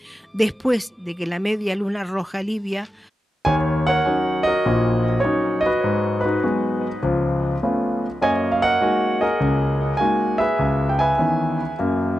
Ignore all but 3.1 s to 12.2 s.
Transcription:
3.45 3.98 D#2 medium
3.45 3.98 D#3 medium
3.45 3.87 C#5 medium
3.45 3.54 G#5 loud
3.87 4.46 A#4 medium
3.87 5.02 C#5 medium
3.87 4.48 F#5 medium
4.06 4.48 F#3 soft
4.06 4.48 C#4 soft
4.06 4.48 D#4 soft
4.43 5.61 F#4 medium
4.43 5.18 D#5 medium
4.47 5.62 A#4 medium
4.66 5.17 A#1 medium
4.66 5.17 A#2 medium
5.20 5.67 F#3 soft
5.20 5.67 C#4 soft
5.20 5.64 C#5 medium
5.25 5.67 D#4 medium
5.61 6.18 D#5 medium
5.66 6.24 F#4 medium
5.66 6.19 B4 medium
5.84 6.35 G#2 medium
6.21 6.96 B4 medium
6.25 6.98 D#4 soft
6.25 6.42 F#4 soft
6.43 6.86 F#3 soft
6.43 6.86 G#3 soft
6.43 6.86 B3 soft
6.43 6.86 F#4 soft
7.03 7.54 C#2 medium
7.03 7.54 F3 medium
7.63 8.05 A3 soft
7.63 8.05 B3 soft
7.63 8.05 C#4 soft
7.63 8.05 F4 medium
8.22 8.73 F#2 medium
8.22 8.73 A#3 medium
8.22 9.37 C#5 medium
8.22 8.62 D#5 medium
8.22 8.29 G#5 medium
8.52 8.62 F5 medium
8.62 9.21 A#4 medium
8.62 9.19 D#5 medium
8.62 9.17 F#5 loud
8.81 9.23 G#3 soft
8.81 9.24 A#3 soft
8.81 9.24 D#4 soft
8.81 9.24 F#4 medium
9.21 10.36 G#4 medium
9.21 10.37 A#4 medium
9.21 10.01 D#5 medium
9.40 9.92 C#2 medium
9.40 9.92 C#3 medium
9.97 10.42 G#3 soft
9.97 10.42 A#3 soft
9.97 10.42 D#4 soft
9.97 10.42 F#4 soft
9.97 10.40 G#5 medium
10.38 11.55 G#4 medium
10.38 10.99 B4 medium
10.38 10.90 E5 medium
10.59 11.11 C#2 medium
10.89 10.99 G5 medium
10.99 11.74 B4 medium
10.99 11.74 E5 medium
10.99 11.73 G#5 medium
11.18 11.61 D#3 soft
11.18 11.61 E3 soft
11.18 11.61 B3 soft
11.18 11.61 C#4 soft
11.79 12.19 F#2 medium
11.79 12.19 A#3 medium

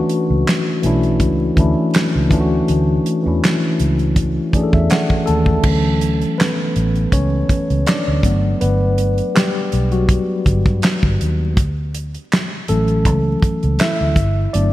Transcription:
0.00 0.68 E3 loud
0.00 0.68 A3 medium
0.00 0.69 C#4 medium
0.00 0.70 D4 medium
0.00 0.73 F#4 loud
0.00 2.33 B4 medium
0.09 closed hi-hat medium
0.30 0.43 C#2 medium
0.48 snare medium
0.48 clap medium
0.48 closed hi-hat medium
0.82 1.21 B1 medium
0.82 1.47 E3 medium
0.82 1.47 A3 medium
0.82 1.48 C#4 medium
0.82 1.49 D4 medium
0.82 closed hi-hat medium
0.86 1.49 E4 medium
1.03 closed hi-hat soft
1.20 1.49 C#2 medium
1.20 kick medium
1.20 closed hi-hat medium
1.55 1.73 D2 medium
1.55 2.21 E3 medium
1.55 2.21 A3 medium
1.55 2.22 C#4 medium
1.55 kick medium
1.55 closed hi-hat medium
1.59 2.23 D4 medium
1.59 2.23 E4 medium
1.94 snare loud
1.94 clap medium
1.94 closed hi-hat medium
2.15 2.31 C#2 medium
2.29 2.60 D2 medium
2.29 3.10 E3 medium
2.29 3.11 A3 medium
2.29 3.11 C#4 medium
2.29 kick medium
2.29 closed hi-hat medium
2.33 3.12 D4 medium
2.33 2.39 F4 medium
2.41 3.16 F#4 medium
2.68 2.98 D2 medium
2.68 closed hi-hat medium
3.06 closed hi-hat medium
3.23 3.39 E2 medium
3.23 4.35 E3 medium
3.23 4.36 A3 medium
3.23 4.37 C#4 medium
3.23 4.37 D4 medium
3.28 4.38 E4 medium
3.44 snare medium
3.44 clap medium
3.44 closed hi-hat medium
3.80 4.38 C#2 medium
3.80 closed hi-hat medium
3.99 closed hi-hat soft
4.16 kick medium
4.16 closed hi-hat medium
4.52 5.49 E3 medium
4.52 5.27 A3 medium
4.52 5.50 C#4 medium
4.52 5.51 D4 medium
4.52 4.72 D5 medium
4.52 muted fingered electric bass stroke soft
4.52 kick medium
4.52 closed hi-hat medium
4.57 4.62 G#4 medium
4.63 5.25 A4 medium
4.73 4.87 E2 medium
4.73 4.89 E5 medium
4.73 kick medium
4.90 5.25 F#5 medium
4.90 snare loud
4.90 clap medium
4.90 closed hi-hat medium
5.10 kick medium
5.26 5.57 D#2 medium
5.26 5.98 A3 medium
5.26 5.96 A4 loud
5.26 5.62 A5 medium
5.26 closed hi-hat medium
5.46 kick medium
5.63 6.23 D2 medium
5.63 6.71 E3 soft
5.63 6.71 F#3 soft
5.63 6.72 C#4 medium
5.63 kick loud
5.63 crash medium
6.01 closed hi-hat medium
6.21 closed hi-hat soft
6.38 7.09 B3 medium
6.38 7.14 B4 medium
6.38 snare loud
6.38 clap medium
6.38 closed hi-hat medium
6.76 7.05 A1 medium
6.76 closed hi-hat medium
6.96 closed hi-hat soft
7.12 7.42 C#2 medium
7.12 7.83 C#4 medium
7.12 7.83 C#5 medium
7.12 kick medium
7.12 closed hi-hat medium
7.49 kick medium
7.49 closed hi-hat medium
7.70 7.83 C#2 medium
7.70 closed hi-hat soft
7.86 8.57 D4 medium
7.86 8.63 D5 medium
7.86 snare loud
7.86 clap medium
7.86 closed hi-hat medium
8.08 8.21 D2 medium
8.23 8.53 G1 medium
8.23 8.74 F#3 medium
8.23 8.74 A3 medium
8.23 8.61 B3 medium
8.23 kick medium
8.23 closed hi-hat medium
8.61 9.20 G1 medium
8.61 9.31 B3 medium
8.61 9.37 B4 medium
8.61 closed hi-hat medium
8.98 closed hi-hat medium
9.18 closed hi-hat soft
9.35 9.88 G3 medium
9.35 9.94 G4 medium
9.35 snare loud
9.35 clap medium
9.35 closed hi-hat medium
9.72 10.18 B1 medium
9.72 closed hi-hat medium
9.92 11.16 F#3 medium
9.92 11.16 F#4 medium
9.92 closed hi-hat soft
10.09 kick medium
10.09 closed hi-hat medium
10.46 10.62 G1 medium
10.46 kick medium
10.46 closed hi-hat medium
10.66 10.80 G2 medium
10.66 kick medium
10.66 closed hi-hat soft
10.82 snare loud
10.82 clap medium
10.82 closed hi-hat medium
11.03 11.16 G1 medium
11.03 kick medium
11.21 11.57 D#2 medium
11.21 closed hi-hat medium
11.57 12.16 D2 loud
11.57 kick loud
11.57 closed hi-hat medium
11.94 closed hi-hat medium
12.15 closed hi-hat soft
12.33 snare loud
12.33 clap medium
12.33 closed hi-hat medium
12.68 13.06 A1 medium
12.68 14.12 E3 medium
12.68 14.13 F#3 medium
12.68 13.76 A3 medium
12.68 14.13 C#4 medium
12.68 13.83 A4 medium
12.68 closed hi-hat medium
12.88 closed hi-hat soft
13.05 13.35 C#2 medium
13.05 kick medium
13.05 closed hi-hat medium
13.42 kick medium
13.42 closed hi-hat medium
13.63 13.76 C#2 medium
13.63 closed hi-hat soft
13.79 14.50 E4 medium
13.79 14.50 E5 loud
13.79 snare loud
13.79 clap medium
13.79 closed hi-hat medium
14.01 14.13 D2 medium
14.16 14.45 G1 medium
14.16 kick medium
14.16 closed hi-hat medium
14.53 14.72 G1 loud
14.53 14.72 F#3 medium
14.53 14.72 A3 soft
14.53 14.72 B3 medium
14.53 14.72 D4 medium
14.53 14.72 D5 medium
14.53 closed hi-hat medium

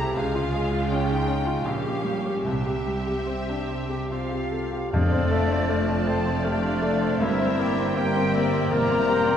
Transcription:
0.00 0.12 C2 medium
0.00 0.12 C3 medium
0.00 0.16 A3 soft
0.00 0.18 C4 soft
0.00 0.15 E4 medium
0.00 0.18 E4 medium
0.00 0.18 F4 soft
0.00 0.19 G4 soft
0.00 0.18 A4 soft
0.00 0.15 C5 medium
0.00 0.15 A#5 medium
0.15 1.65 C#2 medium
0.15 1.61 C#2 medium
0.15 1.65 C#3 medium
0.15 1.65 G#3 medium
0.15 1.65 F4 medium
0.15 0.87 G#4 medium
0.15 0.87 F5 medium
0.35 0.64 F4 soft
0.55 0.83 G#3 soft
0.72 1.01 F4 soft
0.87 1.25 G4 soft
0.87 1.64 G5 medium
0.92 1.20 C#4 soft
1.11 1.28 D#4 soft
1.26 1.58 C#4 soft
1.26 1.64 F4 soft
1.46 1.65 F4 soft
1.64 2.44 A#1 soft
1.64 2.45 A#1 soft
1.64 2.44 A#2 soft
1.64 2.46 C#4 soft
1.64 2.45 G4 soft
1.64 2.46 F5 medium
1.86 2.18 G4 soft
2.04 2.37 G3 soft
2.25 2.46 G4 soft
2.45 4.89 C2 soft
2.45 4.72 C2 soft
2.45 3.65 C3 medium
2.45 4.72 C3 soft
2.45 4.68 C4 soft
2.45 4.51 G4 soft
2.45 4.68 G4 soft
2.45 4.06 E5 medium
2.66 2.99 G4 soft
2.86 3.19 G3 soft
3.07 3.40 G4 soft
3.27 3.60 C4 soft
3.49 3.69 D4 soft
3.69 4.02 C4 soft
3.89 4.22 G4 soft
4.09 4.44 C4 soft
4.09 4.88 F4 medium
4.09 4.89 F5 medium
4.31 4.64 G4 soft
4.51 4.73 A4 soft
4.73 4.93 G4 soft
4.92 7.18 F1 medium
4.92 6.04 F2 medium
4.92 7.18 F2 medium
4.92 7.18 F3 medium
4.92 7.18 A3 medium
4.92 6.41 A3 medium
4.92 7.18 C4 medium
4.92 6.09 D4 medium
4.92 5.67 A4 medium
4.92 5.67 C5 soft
4.92 7.18 C5 medium
4.92 6.08 D5 medium
4.92 6.09 D5 medium
4.92 5.34 F5 medium
4.92 5.67 F5 soft
5.12 5.44 C4 soft
5.31 5.62 A3 soft
5.31 5.71 E5 medium
5.51 5.82 C4 soft
5.69 6.00 A3 medium
5.69 6.43 F4 medium
5.69 7.21 D5 medium
5.69 6.09 F5 medium
5.69 6.45 A5 soft
5.88 6.18 C4 soft
6.06 6.37 A3 soft
6.06 6.47 C4 medium
6.06 6.44 C5 medium
6.06 6.46 C5 medium
6.06 6.46 A5 medium
6.26 6.56 C4 soft
6.43 6.75 A3 medium
6.43 7.20 D4 medium
6.43 7.23 D4 medium
6.43 6.83 G4 medium
6.43 7.21 D5 medium
6.43 7.21 F5 medium
6.43 7.23 F5 medium
6.62 6.94 C4 medium
6.82 7.14 A3 medium
6.82 7.21 A4 medium
7.01 7.21 C4 medium
7.19 8.69 G1 medium
7.19 9.37 G2 medium
7.19 8.69 G2 medium
7.19 7.95 G3 medium
7.19 7.95 A#3 medium
7.19 7.96 C4 medium
7.19 7.98 C4 medium
7.19 7.96 E4 medium
7.19 7.96 A#4 medium
7.19 7.96 C5 medium
7.19 7.96 E5 medium
7.19 7.61 E5 medium
7.19 7.98 E5 medium
7.23 7.97 C5 medium
7.23 7.61 E5 medium
7.41 7.71 C4 medium
7.59 7.90 A#3 soft
7.59 7.98 D5 medium
7.59 7.96 G5 medium
7.79 8.09 C4 medium
7.95 8.70 G3 medium
7.95 8.70 A#3 medium
7.95 8.28 A#3 medium
7.95 9.37 A#3 medium
7.95 8.71 C4 medium
7.95 8.73 G4 medium
7.95 8.71 A#4 soft
7.95 8.34 C5 medium
7.95 8.71 E5 medium
7.95 8.46 G5 medium
7.95 8.34 G5 medium
7.95 8.72 G5 medium
7.99 8.72 C5 medium
8.17 8.47 C4 medium
8.34 8.65 A#3 medium
8.34 8.71 D5 medium
8.34 8.73 E5 medium
8.53 8.83 C4 medium
8.70 9.37 E1 medium
8.70 9.37 E2 medium
8.70 9.37 G3 medium
8.70 9.37 A#3 medium
8.70 9.02 A#3 medium
8.70 9.37 C4 medium
8.70 9.37 G4 medium
8.70 9.37 A#4 medium
8.70 9.37 C5 medium
8.70 9.09 D5 medium
8.70 9.37 D5 medium
8.70 9.09 E5 medium
8.70 9.37 A#5 medium
8.90 9.20 C4 medium
9.08 9.37 A#3 medium
9.08 9.37 C5 medium
9.08 9.37 G5 medium
9.27 9.37 C4 medium

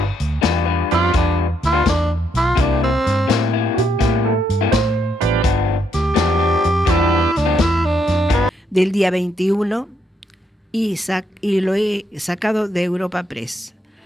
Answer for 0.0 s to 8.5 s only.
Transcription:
0.20 0.38 D2 medium
0.20 closed hi-hat medium
0.41 0.82 E2 medium
0.41 0.66 G3 medium
0.41 0.65 D4 medium
0.41 0.65 F4 medium
0.41 0.64 B4 medium
0.41 snare loud
0.41 closed hi-hat medium
0.65 0.95 G3 medium
0.65 0.95 D4 medium
0.65 0.95 F4 medium
0.65 0.94 B4 medium
0.91 1.10 F2 medium
0.91 1.12 F3 medium
0.91 1.12 G3 medium
0.91 1.12 B3 medium
0.91 1.12 D4 medium
0.91 1.16 F4 medium
0.91 closed hi-hat medium
1.13 1.53 E2 medium
1.13 1.45 G3 medium
1.13 1.46 D4 medium
1.13 1.39 D4 medium
1.13 1.46 F4 medium
1.13 1.46 B4 medium
1.13 kick loud
1.13 snare soft
1.13 closed hi-hat medium
1.63 1.81 D2 medium
1.63 1.87 F4 medium
1.63 snare soft
1.63 closed hi-hat medium
1.73 1.82 G3 medium
1.73 1.82 D4 medium
1.73 1.83 F4 medium
1.73 1.83 B4 medium
1.83 2.24 E2 medium
1.83 muted clean electric guitar stroke medium
1.83 kick medium
1.83 snare loud
1.83 closed hi-hat medium
1.88 2.11 D4 medium
2.34 2.53 B1 medium
2.34 2.62 F4 medium
2.34 snare soft
2.34 closed hi-hat medium
2.55 2.96 C2 loud
2.55 2.88 C3 medium
2.55 2.89 G3 medium
2.55 2.89 A#3 medium
2.55 2.89 E4 medium
2.55 kick loud
2.55 closed hi-hat medium
2.60 2.82 D4 medium
2.84 3.52 C4 medium
3.07 3.25 G2 medium
3.07 snare soft
3.07 closed hi-hat medium
3.27 3.68 A2 medium
3.27 3.53 C3 medium
3.27 3.52 G3 medium
3.27 3.52 A#3 medium
3.27 3.52 E4 medium
3.27 snare loud
3.27 closed hi-hat medium
3.53 3.82 C3 medium
3.53 3.81 G3 medium
3.53 3.81 A#3 medium
3.53 3.81 E4 medium
3.74 3.96 A#2 medium
3.74 3.80 F#4 medium
3.74 closed hi-hat medium
3.79 4.24 G4 medium
3.99 4.39 A2 medium
3.99 4.32 C3 medium
3.99 4.32 G3 medium
3.99 4.32 A#3 medium
3.99 4.32 E4 medium
3.99 kick loud
3.99 snare soft
3.99 closed hi-hat medium
4.25 4.71 A4 medium
4.49 4.68 G2 medium
4.49 closed hi-hat medium
4.61 4.71 C3 medium
4.61 4.71 G3 medium
4.61 4.71 A#3 medium
4.61 4.71 E4 medium
4.72 5.11 A2 medium
4.72 5.18 C5 medium
4.72 muted clean electric guitar stroke soft
4.72 kick medium
4.72 snare loud
4.72 closed hi-hat medium
5.21 5.40 A1 medium
5.21 5.42 F3 medium
5.21 5.42 G3 medium
5.21 5.42 B3 medium
5.21 5.42 D4 medium
5.21 5.59 B4 medium
5.21 closed hi-hat medium
5.43 5.83 G1 medium
5.43 5.75 G2 medium
5.43 5.75 F3 medium
5.43 5.76 B3 medium
5.43 5.76 D4 medium
5.43 kick loud
5.43 closed hi-hat medium
5.93 6.12 D2 medium
5.93 6.92 G4 loud
5.93 snare soft
5.93 closed hi-hat medium
6.14 6.54 E2 medium
6.14 6.38 G2 medium
6.14 6.38 F3 medium
6.14 6.38 B3 medium
6.14 6.37 D4 medium
6.14 snare loud
6.14 closed hi-hat medium
6.38 6.68 G2 medium
6.38 6.67 F3 medium
6.38 6.67 B3 medium
6.38 6.67 D4 medium
6.64 6.83 F2 medium
6.64 closed hi-hat medium
6.85 7.26 E2 medium
6.85 7.18 G2 medium
6.85 7.18 F3 medium
6.85 7.31 G3 soft
6.85 7.18 B3 medium
6.85 7.31 B3 soft
6.85 7.19 D4 medium
6.85 7.31 D4 medium
6.85 kick loud
6.85 snare soft
6.85 closed hi-hat medium
6.90 7.38 E4 medium
7.36 7.55 D2 medium
7.36 7.63 D4 medium
7.36 snare soft
7.36 closed hi-hat medium
7.45 7.56 G2 medium
7.45 7.57 F3 medium
7.45 7.57 B3 medium
7.45 7.57 D4 medium
7.57 7.97 E2 medium
7.57 muted clean electric guitar stroke soft
7.57 kick medium
7.57 snare loud
7.57 closed hi-hat medium
7.61 7.87 E4 medium
7.85 8.30 D4 medium
8.07 8.26 F2 medium
8.07 snare soft
8.07 closed hi-hat medium
8.29 8.49 G1 medium
8.29 8.49 G2 medium
8.29 8.49 F3 medium
8.29 8.49 B3 medium
8.29 8.49 D4 medium
8.29 kick loud
8.29 closed hi-hat medium
8.34 8.49 B3 medium

